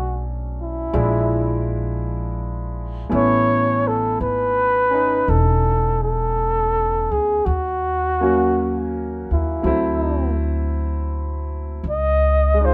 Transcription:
Already playing: upright bass B1, upright piano F#3 A3 C#4 D4 G#4, flugelhorn F#4
0.62 flugelhorn E4
0.93 upright bass A#1, upright piano F3 G#3 D4 E4
3.09 upright bass A1, upright piano A3 B3 C#4 E4
3.15 flugelhorn C#5
3.88 flugelhorn A4
4.21 upright bass G#1, flugelhorn B4
4.90 upright piano C#4 D#4
5.28 upright bass E1, flugelhorn A4
6.03 flugelhorn A4
7.11 upright bass D2, flugelhorn G#4
7.45 upright bass D#2, flugelhorn F#4
8.21 upright piano F#3 A#3 C#4 F#4
9.31 upright bass D#2, flugelhorn E4
9.62 upright bass D2, upright piano F#3 A3 C4
9.66 upright piano E4
11.84 upright bass C#2
11.90 flugelhorn D#5
12.54 upright piano G#3
12.61 upright piano D#4 F4
12.65 flugelhorn C5

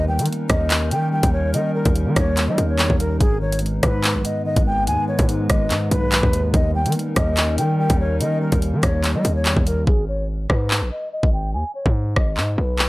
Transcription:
Already playing: 808-style bass D#2, tine electric piano D#3, ambient pad G3 C#4 D#4 A#4
0.08 tine electric piano G3, flute G5
0.19 808-style bass D#3, closed hi-hat
0.26 tine electric piano A#3, closed hi-hat
0.33 closed hi-hat
0.50 808-style bass D#2, flute D#5, kick, cross-stick, closed hi-hat
0.70 clap, closed hi-hat
0.91 tine electric piano D#3, 808-style bass D#3, flute G5, closed hi-hat
1.12 tine electric piano G3, flute G5
1.23 808-style bass D#2, kick, closed hi-hat
1.33 tine electric piano A#3, flute C#5
1.54 tine electric piano D#3, 808-style bass D#3, flute D#5, closed hi-hat
1.75 tine electric piano G3, flute A#4
1.85 808-style bass D#2, kick, closed hi-hat
1.95 tine electric piano A#3, closed hi-hat
2.07 808-style bass D#3
2.16 808-style bass D#2, flute C#5, kick, cross-stick, closed hi-hat
2.37 clap, closed hi-hat
2.48 808-style bass G3, flute D#5
2.58 808-style bass D#2, tine electric piano D#3, closed hi-hat
2.69 flute C#5
2.78 808-style bass E2, tine electric piano G3, clap, closed hi-hat
2.90 808-style bass D#2, kick
3.00 tine electric piano A#3, flute A#4, closed hi-hat
3.20 808-style bass G#1, tine electric piano G#2, ambient pad G#3 B3 B4, flute G#4, kick, closed hi-hat
3.41 tine electric piano D#3, flute C#5
3.52 closed hi-hat
3.59 tine electric piano G#3, closed hi-hat
3.66 closed hi-hat
3.83 808-style bass G#2, flute B4, kick, cross-stick, closed hi-hat
4.04 clap, closed hi-hat
4.15 808-style bass A#1
4.25 tine electric piano G#2, flute D#5, closed hi-hat
4.45 tine electric piano D#3, flute D#5
4.56 808-style bass G#1, kick, closed hi-hat
4.66 tine electric piano G#3, flute G5
4.87 808-style bass D#2, tine electric piano G#2, flute G#5, closed hi-hat
5.08 tine electric piano D#3, flute C#5
5.19 808-style bass G#2, kick, closed hi-hat
5.29 tine electric piano G#3, closed hi-hat
5.49 808-style bass G#1, flute D#5, kick, cross-stick, closed hi-hat
5.71 808-style bass G#2, clap, closed hi-hat
5.91 808-style bass B1, tine electric piano G#2, flute B4, closed hi-hat
6.12 tine electric piano D#3, clap, closed hi-hat
6.23 808-style bass D#2, kick
6.33 tine electric piano G#3, closed hi-hat
6.54 808-style bass D#2, tine electric piano D#3, ambient pad G3 C#4 D#4 A#4, flute D#5, kick, closed hi-hat
6.75 tine electric piano G3, flute G5
6.86 808-style bass D#3, closed hi-hat
6.92 tine electric piano A#3, closed hi-hat
6.99 closed hi-hat
7.16 808-style bass D#2, flute D#5, kick, cross-stick, closed hi-hat
7.37 clap, closed hi-hat
7.58 808-style bass D#3, tine electric piano D#3, flute G5, closed hi-hat
7.79 tine electric piano G3, flute G5
7.90 808-style bass D#2, kick, closed hi-hat
8.00 tine electric piano A#3, flute C#5
8.20 tine electric piano D#3, 808-style bass D#3, flute D#5, closed hi-hat
8.41 tine electric piano G3, flute A#4
8.52 808-style bass D#2, kick, closed hi-hat
8.62 tine electric piano A#3, closed hi-hat
8.73 808-style bass D#3
8.83 808-style bass D#2, flute C#5, kick, cross-stick, closed hi-hat
9.04 clap, closed hi-hat
9.15 808-style bass G3, flute D#5
9.25 808-style bass D#2, tine electric piano D#3, closed hi-hat
9.36 flute C#5
9.45 808-style bass E2, tine electric piano G3, clap, closed hi-hat
9.57 808-style bass D#2, kick
9.66 tine electric piano A#3, flute A#4, closed hi-hat
9.87 808-style bass G#1, flute G#4, kick
10.08 flute C#5
10.50 808-style bass G#2, flute B4, kick, cross-stick
10.71 clap
10.82 808-style bass A#1
10.91 flute D#5
11.12 flute D#5
11.23 808-style bass G#1, kick
11.33 flute G5
11.54 808-style bass D#2, flute G#5
11.75 flute C#5
11.86 808-style bass G#2, kick
12.16 808-style bass G#1, flute D#5, kick, cross-stick
12.37 808-style bass G#2, clap
12.58 808-style bass B1, flute B4
12.79 clap

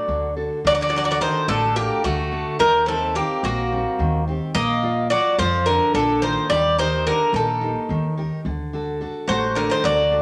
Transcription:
Already playing: bouzouki F#3 D5, steel-string acoustic guitar D4 F#4 A4
0.08 upright bass D2, steel-string acoustic guitar D3
0.37 steel-string acoustic guitar D4 F#4 A4
0.64 upright bass D2, steel-string acoustic guitar D3, bouzouki F#3 D5
0.75 bouzouki F#3 D5
0.81 bouzouki F#3 D5
0.89 bouzouki F#3 D5, steel-string acoustic guitar D4
0.93 bouzouki F#3, steel-string acoustic guitar F#4 A4
0.98 bouzouki D5
1.04 bouzouki F#3 D5
1.11 bouzouki F#3 D5
1.21 bouzouki D#3 C5, steel-string acoustic guitar D4 F#4 A4
1.48 upright bass A1, bouzouki D3 A4, steel-string acoustic guitar A3
1.76 bouzouki A#3 G4, steel-string acoustic guitar D4 F#4 A4
2.04 upright bass D2, steel-string acoustic guitar D3, bouzouki A3 F#4
2.32 steel-string acoustic guitar D4 F#4 A4
2.59 upright bass D#2, bouzouki D#3 A#4, steel-string acoustic guitar D#3
2.86 bouzouki C3 A4, steel-string acoustic guitar C4 D#4 G4
3.15 bouzouki A#3 G4, steel-string acoustic guitar C4 D#4 G4
3.43 upright bass A#1, bouzouki A#3 F#4, steel-string acoustic guitar A#3
3.72 steel-string acoustic guitar G3 C4 D#4
3.99 upright bass D#2, steel-string acoustic guitar D#3
4.28 steel-string acoustic guitar C4 D#4 G4
4.54 upright bass A#1, bouzouki A#3 D#5, steel-string acoustic guitar A#3
4.83 steel-string acoustic guitar F4 A#4 D5
5.10 bouzouki F#3 D5, steel-string acoustic guitar F4 A#4 D5
5.38 upright bass F2, steel-string acoustic guitar F3, bouzouki F3 C5
5.66 bouzouki D3 A#4, steel-string acoustic guitar F4 A#4 D5
5.94 upright bass A#1, bouzouki D3 A4, steel-string acoustic guitar A#3
6.21 bouzouki D#3 C5, steel-string acoustic guitar F4 A#4 D5
6.50 upright bass D#2, steel-string acoustic guitar D#3, bouzouki G3 D5
6.78 bouzouki D#3 C5, steel-string acoustic guitar D#4 G4 A#4
7.06 bouzouki D3 A#4, steel-string acoustic guitar D#4 G4 A#4
7.33 upright bass A#1, bouzouki D#3 A4, steel-string acoustic guitar A#3
7.61 steel-string acoustic guitar A#3 D#4 G4
7.89 upright bass D#2, steel-string acoustic guitar D#3
8.17 steel-string acoustic guitar D#4 G4 A#4
8.45 upright bass D2, steel-string acoustic guitar D3
8.73 steel-string acoustic guitar D4 F#4 A4
9.01 steel-string acoustic guitar D4 F#4 A4
9.28 upright bass A1, bouzouki F#3 C5, steel-string acoustic guitar A3
9.55 bouzouki D3 A#4, steel-string acoustic guitar D4 F#4 A4
9.70 bouzouki D#3 C5
9.84 upright bass D2, steel-string acoustic guitar D3, bouzouki F#3 D5
10.11 steel-string acoustic guitar D4 F#4 A4

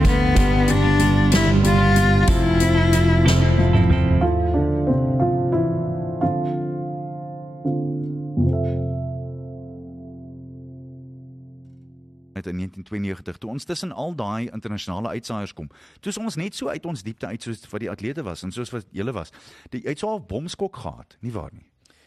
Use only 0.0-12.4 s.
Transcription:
Already playing: fretless electric bass D2, upright piano D3 A3
0.03 clean electric guitar F3 A3 F4, upright piano A3, cello B3, kick, closed hi-hat
0.35 fretless electric bass G1, clean electric guitar G3 B3 D4 F4, upright piano G3, kick, closed hi-hat
0.50 clean electric guitar B3 D4 F4
0.67 upright piano G3, cello D4, closed hi-hat
0.82 clean electric guitar B3 D4 F4
0.98 clean electric guitar G3 B3 D4 F4, upright piano G3, closed hi-hat
1.31 clean electric guitar G3 B3 D4 F4, upright piano G3, cello E4, snare, closed hi-hat
1.47 clean electric guitar B3 D4 F4
1.63 upright piano G3, cello F4, closed hi-hat
1.78 clean electric guitar B3 D4 F4
1.95 clean electric guitar G3 B3 D4 F4, upright piano G3, closed hi-hat
2.23 cello F4
2.27 fretless electric bass F1, clean electric guitar F2 C3 F3 C4 E4 A4, upright piano F3, cello E4, kick, closed hi-hat
2.43 clean electric guitar F3 C4 E4 A4
2.60 upright piano C4, closed hi-hat
2.75 clean electric guitar F3 C4 E4 A4
2.91 clean electric guitar F3 C4 E4 A4, upright piano F3, closed hi-hat
3.24 clean electric guitar F2 C3 F3 C4 E4 A4, upright piano C4, snare
3.40 clean electric guitar F3 C4 E4 A4
3.58 upright piano F3, high tom
3.73 clean electric guitar F3 C4 E4 A4, mid tom
3.90 clean electric guitar F3 C4 E4 A4, upright piano C4, mid tom
4.21 upright piano F3 A3 E4 F4
4.54 upright piano D3 D4
4.87 upright piano C3 C4
5.20 upright piano F3 F4
5.52 upright piano E3 E4
6.21 upright piano D3 F3 C4 F4
7.64 upright piano D3 C4 F4
8.37 upright piano F2 C3
8.43 upright piano F3 C4
8.50 upright piano A4 E5

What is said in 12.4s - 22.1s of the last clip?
het in 1992 toe ons tussen al daai internasionale uitsaaiers kom. Toe ons net so uit ons diepte uit soos wat die atlete was en soos wat julle was. Die uit so 'n bomskok gehad, nie waar nie?